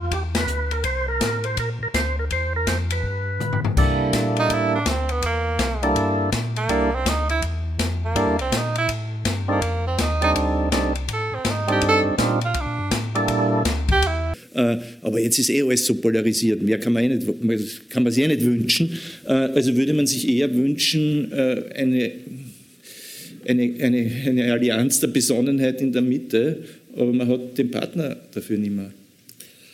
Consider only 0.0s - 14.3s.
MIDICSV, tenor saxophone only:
0, 0, Header, 1, 2, 480
1, 0, Start_track
1, 0, Tempo, 366077
1, 1107, Time_signature, 4, 2, 24, 8
1, 18800, End_track
2, 0, Start_track
2, 0, Title_t, "Tenor saxophone"
2, 0, Program_c, 0, 66
2, 5762, Note_on_c, 0, 63, 88
2, 5949, Note_on_c, 0, 64, 88
2, 5969, Note_off_c, 0, 63, 0
2, 6220, Note_off_c, 0, 64, 0
2, 6228, Note_on_c, 0, 62, 75
2, 6409, Note_on_c, 0, 60, 71
2, 6429, Note_off_c, 0, 62, 0
2, 6696, Note_on_c, 0, 59, 79
2, 6716, Note_off_c, 0, 60, 0
2, 6863, Note_off_c, 0, 59, 0
2, 6889, Note_on_c, 0, 58, 77
2, 7780, Note_off_c, 0, 58, 0
2, 8615, Note_on_c, 0, 58, 84
2, 9109, Note_on_c, 0, 60, 83
2, 9128, Note_off_c, 0, 58, 0
2, 9287, Note_on_c, 0, 63, 78
2, 9306, Note_off_c, 0, 60, 0
2, 9565, Note_off_c, 0, 63, 0
2, 9573, Note_on_c, 0, 64, 93
2, 9728, Note_off_c, 0, 64, 0
2, 10550, Note_on_c, 0, 58, 72
2, 10983, Note_off_c, 0, 58, 0
2, 11027, Note_on_c, 0, 60, 80
2, 11239, Note_on_c, 0, 63, 73
2, 11258, Note_off_c, 0, 60, 0
2, 11505, Note_off_c, 0, 63, 0
2, 11512, Note_on_c, 0, 64, 96
2, 11659, Note_off_c, 0, 64, 0
2, 12465, Note_on_c, 0, 58, 75
2, 12901, Note_off_c, 0, 58, 0
2, 12943, Note_on_c, 0, 60, 78
2, 13131, Note_on_c, 0, 63, 76
2, 13151, Note_off_c, 0, 60, 0
2, 13414, Note_off_c, 0, 63, 0
2, 13421, Note_on_c, 0, 63, 93
2, 13520, Note_off_c, 0, 63, 0
2, 14592, Note_on_c, 0, 69, 76
2, 14874, Note_on_c, 0, 60, 69
2, 14893, Note_off_c, 0, 69, 0
2, 15084, Note_on_c, 0, 63, 73
2, 15104, Note_off_c, 0, 60, 0
2, 15359, Note_off_c, 0, 63, 0
2, 15365, Note_on_c, 0, 67, 87
2, 15508, Note_off_c, 0, 67, 0
2, 15582, Note_on_c, 0, 69, 94
2, 15742, Note_off_c, 0, 69, 0
2, 16321, Note_on_c, 0, 65, 79
2, 16527, Note_on_c, 0, 62, 70
2, 16547, Note_off_c, 0, 65, 0
2, 16976, Note_off_c, 0, 62, 0
2, 18249, Note_on_c, 0, 67, 103
2, 18446, Note_on_c, 0, 64, 75
2, 18466, Note_off_c, 0, 67, 0
2, 18800, Note_off_c, 0, 64, 0
2, 18800, End_track
0, 0, End_of_file